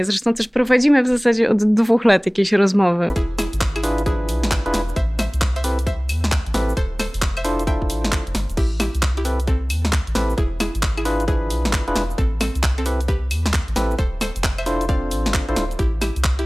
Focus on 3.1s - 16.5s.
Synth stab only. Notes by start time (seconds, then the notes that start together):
3.83 D4 E4 F4 G#4 B4
4.06 F3 D4 E4 G#4 B4
4.66 D4 E4 F4 G#4 B4
5.64 C4 E4 G4 A4 B4
6.54 C4 E4 G4 A4 B4
7.44 D4 E4 F4 A4 C5
7.67 D4 E4 F4 A4 C5
9.25 C4 E4 G4 A4 B4
10.15 C4 E4 G4 A4 B4
11.05 D4 E4 F4 G#4 B4
11.28 F3 D4 E4 G#4 B4
11.88 D4 E4 F4 G#4 B4
12.86 C4 E4 G4 A4 B4
13.76 C4 E4 G4 A4 B4
14.66 D4 E4 F4 A4 C5
14.89 C4 D4 F4 A4 C5
15.49 D4 E4 F4 A4 C5